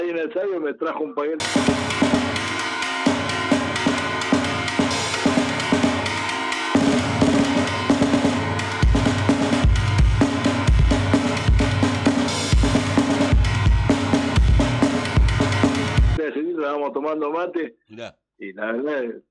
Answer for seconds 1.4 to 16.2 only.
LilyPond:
\new DrumStaff \with { instrumentName = "Drums" } \drummode { \time 4/4 \tempo 4 = 130 cymr16 sn16 <cymr sn>16 cymr16 cymr16 sn16 <cymr sn>8 cymr16 cymr16 cymr8 cymr8 <cymr sn>8 | cymr8 <cymr sn>8 cymr16 sn16 cymr8 cymr16 sn16 cymr8 cymr16 sn16 hho8 | cymr16 sn16 <cymr sn>16 cymr16 cymr16 sn16 <cymr sn>8 cymr16 cymr16 cymr8 cymr8 <cymr sn>32 <cymr sn>32 <cymr sn>32 <cymr sn>32 | cymr8 <cymr sn>32 <cymr sn>32 <cymr sn>32 <cymr sn>32 cymr16 sn16 cymr8 <cymr sn>16 <cymr sn>16 <cymr sn>16 <cymr sn>16 r8 cymr16 cymr16 |
<bd cymr>16 sn16 <cymr sn>16 cymr16 <cymr sn>16 sn16 <cymr sn>16 bd16 cymr16 cymr16 <bd cymr>8 <cymr sn>8 <cymr sn>8 | <bd cymr>16 bd16 <cymr sn>8 <cymr sn>16 sn16 cymr16 bd16 <cymr sn>16 cymr16 <cymr sn>16 cymr16 <cymr sn>16 sn16 hho8 | <bd cymr>16 sn16 <cymr sn>16 cymr16 <cymr sn>16 sn16 <cymr sn>16 bd16 cymr16 cymr16 <bd cymr>8 <cymr sn>8 <cymr sn>8 | <bd cymr>16 bd16 <cymr sn>8 <cymr sn>16 sn16 cymr16 bd16 cymr16 sn16 cymr16 sn16 cymr16 cymr16 <bd cymr>8 | }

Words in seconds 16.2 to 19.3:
de cerillos, estábamos tomando mate Mirá. y la verdad